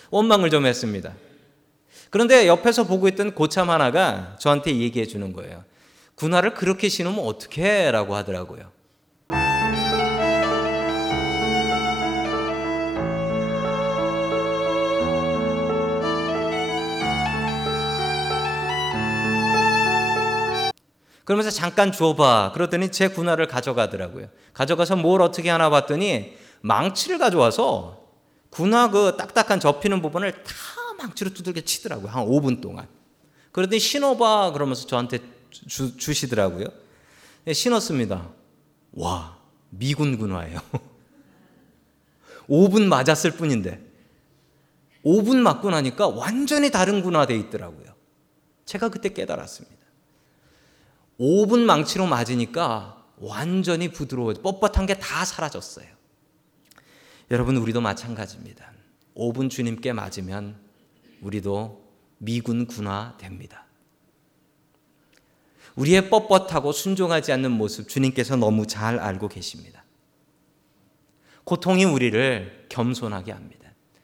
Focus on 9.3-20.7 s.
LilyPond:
<<
  \new Staff \with { instrumentName = "Violin" } { \time 4/4 \key a \mixolydian \tempo 4 = 63 a''8 g''16 fis''16 e''16 d''16 e''16 g''16 fis''4~ fis''16 d''16 e''8 | cis''2. d''16 e''16 fis''16 g''16 | fis''16 a''16 g''4 a''16 b''16 a''4.~ a''16 g''16 | }
  \new Staff \with { instrumentName = "Grand piano" } { \time 4/4 \key a \mixolydian \tuplet 3/2 { cis,8 a8 a'8 e'8 a'8 e'8 cis,8 a8 a'8 e'8 a'8 e'8 } | \tuplet 3/2 { a,,8 a8 a'8 e'8 a'8 e'8 e,8 a8 a'8 e'8 a'8 e'8 } | \tuplet 3/2 { d,8 a8 a'8 fis'8 a'8 fis'8 a,8 a8 a'8 fis'8 a'8 fis'8 } | }
>>